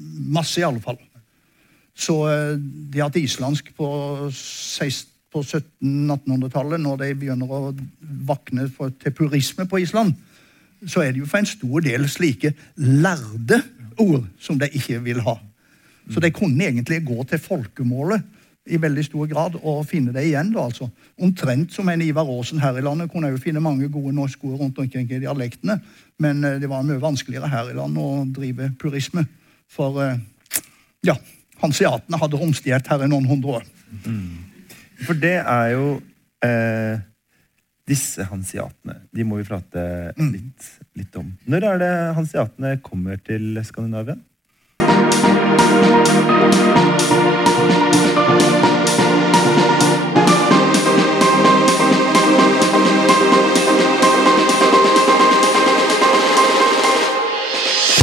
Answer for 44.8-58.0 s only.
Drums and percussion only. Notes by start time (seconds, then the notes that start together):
44.88 snare
45.12 open hi-hat
45.23 snare
45.59 snare, open hi-hat
45.82 snare
46.05 open hi-hat
46.52 snare, open hi-hat
46.76 snare
46.99 open hi-hat
47.46 snare, open hi-hat
47.70 snare
47.93 open hi-hat
48.05 snare
48.40 snare, open hi-hat
48.63 snare
48.87 open hi-hat
48.99 snare
49.34 snare, open hi-hat
49.57 snare
49.81 open hi-hat
50.27 snare, open hi-hat
50.51 snare
50.74 snare, open hi-hat
50.98 snare
51.21 snare, open hi-hat
51.44 snare
51.68 snare, open hi-hat
51.91 snare
52.15 snare, open hi-hat
52.38 snare
52.62 snare, open hi-hat
52.85 snare
53.09 snare, open hi-hat
53.32 snare
53.56 snare, open hi-hat
53.79 snare
54.02 snare, open hi-hat
54.26 snare
54.37 snare
54.49 snare, open hi-hat
54.61 snare
54.73 snare
54.84 snare
54.96 snare, open hi-hat
55.08 snare
55.19 snare
55.31 snare
55.43 snare, open hi-hat
55.55 snare
55.66 snare
55.78 snare
55.90 snare, open hi-hat
56.01 snare
56.13 snare
56.19 snare
56.25 snare
56.31 snare
56.37 snare, open hi-hat
56.43 snare
56.49 snare
56.54 snare
56.60 snare
56.66 snare
56.72 snare
56.78 snare
56.84 snare, open hi-hat
56.89 snare
56.95 snare
57.01 snare
57.54 snare
57.66 snare
57.89 snare